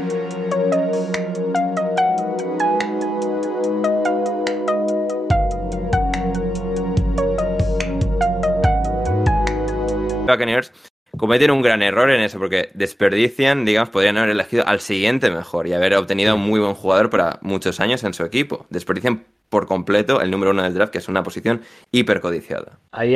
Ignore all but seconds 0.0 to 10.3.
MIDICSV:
0, 0, Header, 1, 6, 480
1, 0, Start_track
1, 0, Key_signature, 6, "major"
1, 0, Tempo, 416667
1, 350, Time_signature, 4, 2, 24, 8
1, 11838, End_track
2, 0, Start_track
2, 0, Title_t, "Synth pluck"
2, 0, Program_c, 0, 84
2, 0, Note_on_c, 0, 78, 78
2, 305, Note_off_c, 0, 78, 0
2, 590, Note_on_c, 0, 73, 76
2, 818, Note_off_c, 0, 73, 0
2, 826, Note_on_c, 0, 75, 70
2, 1279, Note_off_c, 0, 75, 0
2, 1777, Note_on_c, 0, 77, 84
2, 2012, Note_off_c, 0, 77, 0
2, 2035, Note_on_c, 0, 75, 81
2, 2261, Note_off_c, 0, 75, 0
2, 2276, Note_on_c, 0, 78, 105
2, 2951, Note_off_c, 0, 78, 0
2, 2995, Note_on_c, 0, 80, 80
2, 4147, Note_off_c, 0, 80, 0
2, 4424, Note_on_c, 0, 75, 87
2, 4655, Note_off_c, 0, 75, 0
2, 4672, Note_on_c, 0, 77, 85
2, 5348, Note_off_c, 0, 77, 0
2, 5392, Note_on_c, 0, 75, 86
2, 6068, Note_off_c, 0, 75, 0
2, 6116, Note_on_c, 0, 77, 95
2, 6790, Note_off_c, 0, 77, 0
2, 6831, Note_on_c, 0, 78, 80
2, 7985, Note_off_c, 0, 78, 0
2, 8270, Note_on_c, 0, 73, 77
2, 8498, Note_off_c, 0, 73, 0
2, 8505, Note_on_c, 0, 75, 73
2, 8959, Note_off_c, 0, 75, 0
2, 9456, Note_on_c, 0, 77, 81
2, 9691, Note_off_c, 0, 77, 0
2, 9713, Note_on_c, 0, 75, 81
2, 9940, Note_off_c, 0, 75, 0
2, 9955, Note_on_c, 0, 78, 102
2, 10629, Note_off_c, 0, 78, 0
2, 10673, Note_on_c, 0, 80, 81
2, 11826, Note_off_c, 0, 80, 0
2, 11838, End_track
3, 0, Start_track
3, 0, Title_t, "Analog synth pad"
3, 0, Program_c, 1, 89
3, 0, Note_on_c, 1, 53, 77
3, 0, Note_on_c, 1, 54, 81
3, 0, Note_on_c, 1, 61, 76
3, 0, Note_on_c, 1, 70, 90
3, 2232, Note_off_c, 1, 53, 0
3, 2232, Note_off_c, 1, 54, 0
3, 2232, Note_off_c, 1, 61, 0
3, 2232, Note_off_c, 1, 70, 0
3, 2270, Note_on_c, 1, 56, 87
3, 2270, Note_on_c, 1, 66, 77
3, 2271, Note_on_c, 1, 63, 76
3, 2271, Note_on_c, 1, 71, 91
3, 6072, Note_off_c, 1, 56, 0
3, 6072, Note_off_c, 1, 63, 0
3, 6072, Note_off_c, 1, 66, 0
3, 6072, Note_off_c, 1, 71, 0
3, 6110, Note_on_c, 1, 53, 77
3, 6110, Note_on_c, 1, 54, 84
3, 6111, Note_on_c, 1, 61, 74
3, 6111, Note_on_c, 1, 70, 93
3, 9912, Note_off_c, 1, 53, 0
3, 9912, Note_off_c, 1, 54, 0
3, 9912, Note_off_c, 1, 61, 0
3, 9912, Note_off_c, 1, 70, 0
3, 9948, Note_on_c, 1, 66, 76
3, 9948, Note_on_c, 1, 71, 92
3, 9949, Note_on_c, 1, 56, 81
3, 9949, Note_on_c, 1, 63, 73
3, 11838, Note_off_c, 1, 56, 0
3, 11838, Note_off_c, 1, 63, 0
3, 11838, Note_off_c, 1, 66, 0
3, 11838, Note_off_c, 1, 71, 0
3, 11838, End_track
4, 0, Start_track
4, 0, Title_t, "808-style bass"
4, 0, Program_c, 2, 38
4, 6110, Note_on_c, 2, 30, 113
4, 6801, Note_off_c, 2, 30, 0
4, 6831, Note_on_c, 2, 30, 101
4, 7985, Note_off_c, 2, 30, 0
4, 8030, Note_on_c, 2, 30, 115
4, 8721, Note_off_c, 2, 30, 0
4, 8750, Note_on_c, 2, 30, 103
4, 9110, Note_on_c, 2, 32, 101
4, 9128, Note_off_c, 2, 30, 0
4, 9225, Note_off_c, 2, 32, 0
4, 9232, Note_on_c, 2, 30, 109
4, 9923, Note_off_c, 2, 30, 0
4, 9950, Note_on_c, 2, 32, 102
4, 10430, Note_on_c, 2, 44, 101
4, 10448, Note_off_c, 2, 32, 0
4, 10658, Note_off_c, 2, 44, 0
4, 10671, Note_on_c, 2, 32, 106
4, 11838, Note_off_c, 2, 32, 0
4, 11838, End_track
5, 0, Start_track
5, 0, Title_t, "Downlifter"
5, 0, Program_c, 3, 103
5, 0, Note_on_c, 3, 60, 84
5, 2271, Note_off_c, 3, 60, 0
5, 11838, End_track
6, 0, Start_track
6, 0, Title_t, "Drums"
6, 112, Note_on_c, 9, 42, 69
6, 228, Note_off_c, 9, 42, 0
6, 351, Note_on_c, 9, 42, 69
6, 466, Note_off_c, 9, 42, 0
6, 588, Note_on_c, 9, 42, 72
6, 704, Note_off_c, 9, 42, 0
6, 830, Note_on_c, 9, 42, 71
6, 945, Note_off_c, 9, 42, 0
6, 1070, Note_on_c, 9, 46, 58
6, 1185, Note_off_c, 9, 46, 0
6, 1310, Note_on_c, 9, 42, 83
6, 1313, Note_on_c, 9, 26, 118
6, 1425, Note_off_c, 9, 42, 0
6, 1428, Note_off_c, 9, 26, 0
6, 1551, Note_on_c, 9, 42, 65
6, 1666, Note_off_c, 9, 42, 0
6, 1789, Note_on_c, 9, 42, 83
6, 1904, Note_off_c, 9, 42, 0
6, 2031, Note_on_c, 9, 42, 71
6, 2146, Note_off_c, 9, 42, 0
6, 2270, Note_on_c, 9, 42, 71
6, 2385, Note_off_c, 9, 42, 0
6, 2508, Note_on_c, 9, 42, 71
6, 2623, Note_off_c, 9, 42, 0
6, 2749, Note_on_c, 9, 42, 72
6, 2864, Note_off_c, 9, 42, 0
6, 2989, Note_on_c, 9, 42, 77
6, 3104, Note_off_c, 9, 42, 0
6, 3229, Note_on_c, 9, 42, 80
6, 3232, Note_on_c, 9, 26, 119
6, 3344, Note_off_c, 9, 42, 0
6, 3347, Note_off_c, 9, 26, 0
6, 3471, Note_on_c, 9, 42, 63
6, 3586, Note_off_c, 9, 42, 0
6, 3708, Note_on_c, 9, 42, 89
6, 3823, Note_off_c, 9, 42, 0
6, 3951, Note_on_c, 9, 42, 71
6, 4066, Note_off_c, 9, 42, 0
6, 4191, Note_on_c, 9, 42, 68
6, 4306, Note_off_c, 9, 42, 0
6, 4428, Note_on_c, 9, 42, 72
6, 4543, Note_off_c, 9, 42, 0
6, 4668, Note_on_c, 9, 42, 71
6, 4783, Note_off_c, 9, 42, 0
6, 4908, Note_on_c, 9, 42, 75
6, 5023, Note_off_c, 9, 42, 0
6, 5149, Note_on_c, 9, 42, 80
6, 5151, Note_on_c, 9, 26, 120
6, 5264, Note_off_c, 9, 42, 0
6, 5266, Note_off_c, 9, 26, 0
6, 5390, Note_on_c, 9, 42, 64
6, 5505, Note_off_c, 9, 42, 0
6, 5628, Note_on_c, 9, 42, 80
6, 5743, Note_off_c, 9, 42, 0
6, 5871, Note_on_c, 9, 42, 72
6, 5986, Note_off_c, 9, 42, 0
6, 6110, Note_on_c, 9, 36, 114
6, 6110, Note_on_c, 9, 42, 67
6, 6225, Note_off_c, 9, 36, 0
6, 6225, Note_off_c, 9, 42, 0
6, 6347, Note_on_c, 9, 42, 71
6, 6463, Note_off_c, 9, 42, 0
6, 6588, Note_on_c, 9, 42, 72
6, 6703, Note_off_c, 9, 42, 0
6, 6828, Note_on_c, 9, 42, 74
6, 6831, Note_on_c, 9, 36, 87
6, 6944, Note_off_c, 9, 42, 0
6, 6946, Note_off_c, 9, 36, 0
6, 7068, Note_on_c, 9, 42, 86
6, 7071, Note_on_c, 9, 26, 118
6, 7184, Note_off_c, 9, 42, 0
6, 7186, Note_off_c, 9, 26, 0
6, 7310, Note_on_c, 9, 42, 67
6, 7425, Note_off_c, 9, 42, 0
6, 7548, Note_on_c, 9, 42, 89
6, 7663, Note_off_c, 9, 42, 0
6, 7791, Note_on_c, 9, 42, 72
6, 7906, Note_off_c, 9, 42, 0
6, 8029, Note_on_c, 9, 42, 72
6, 8030, Note_on_c, 9, 36, 120
6, 8145, Note_off_c, 9, 36, 0
6, 8145, Note_off_c, 9, 42, 0
6, 8267, Note_on_c, 9, 42, 70
6, 8382, Note_off_c, 9, 42, 0
6, 8508, Note_on_c, 9, 42, 72
6, 8623, Note_off_c, 9, 42, 0
6, 8748, Note_on_c, 9, 46, 56
6, 8751, Note_on_c, 9, 36, 88
6, 8863, Note_off_c, 9, 46, 0
6, 8866, Note_off_c, 9, 36, 0
6, 8989, Note_on_c, 9, 42, 80
6, 8991, Note_on_c, 9, 26, 121
6, 9104, Note_off_c, 9, 42, 0
6, 9106, Note_off_c, 9, 26, 0
6, 9230, Note_on_c, 9, 42, 67
6, 9232, Note_on_c, 9, 36, 99
6, 9345, Note_off_c, 9, 42, 0
6, 9347, Note_off_c, 9, 36, 0
6, 9469, Note_on_c, 9, 42, 86
6, 9584, Note_off_c, 9, 42, 0
6, 9712, Note_on_c, 9, 42, 75
6, 9827, Note_off_c, 9, 42, 0
6, 9950, Note_on_c, 9, 36, 112
6, 9950, Note_on_c, 9, 42, 72
6, 10065, Note_off_c, 9, 36, 0
6, 10065, Note_off_c, 9, 42, 0
6, 10187, Note_on_c, 9, 42, 71
6, 10303, Note_off_c, 9, 42, 0
6, 10428, Note_on_c, 9, 42, 72
6, 10543, Note_off_c, 9, 42, 0
6, 10668, Note_on_c, 9, 42, 78
6, 10671, Note_on_c, 9, 36, 86
6, 10783, Note_off_c, 9, 42, 0
6, 10786, Note_off_c, 9, 36, 0
6, 10908, Note_on_c, 9, 42, 80
6, 10910, Note_on_c, 9, 26, 121
6, 11023, Note_off_c, 9, 42, 0
6, 11026, Note_off_c, 9, 26, 0
6, 11150, Note_on_c, 9, 42, 63
6, 11265, Note_off_c, 9, 42, 0
6, 11387, Note_on_c, 9, 42, 85
6, 11502, Note_off_c, 9, 42, 0
6, 11630, Note_on_c, 9, 42, 74
6, 11745, Note_off_c, 9, 42, 0
6, 11838, End_track
0, 0, End_of_file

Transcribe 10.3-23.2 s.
Buccaneers cometen un gran error en eso, porque desperdician, digamos, podrían haber elegido al siguiente mejor y haber obtenido un muy buen jugador para muchos años en su equipo. Desperdician por completo el número uno del draft, que es una posición hipercodiciada. Ahí